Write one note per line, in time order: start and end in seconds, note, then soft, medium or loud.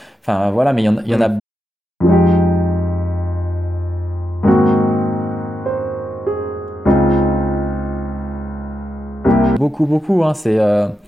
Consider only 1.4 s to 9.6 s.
2.00 4.44 F2 soft
2.00 4.46 F3 soft
2.06 4.47 G#3 soft
2.06 4.49 D#4 soft
2.12 4.50 G4 soft
4.43 6.85 G#2 soft
4.43 6.85 D#3 soft
4.43 6.86 A#3 soft
4.43 6.85 C4 soft
4.48 6.87 F#4 medium
5.66 6.62 C5 soft
6.27 7.12 G#4 soft
6.85 9.25 C#2 soft
6.85 9.25 C#3 soft
6.85 9.26 C4 soft
6.85 9.26 D#4 soft
6.85 9.26 F4 soft
9.24 9.57 C2 soft
9.24 9.57 C3 soft
9.24 9.57 A#3 soft
9.24 9.57 E4 soft
9.24 9.57 G4 soft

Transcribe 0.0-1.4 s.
enfin voilà, mais il y en, a mm.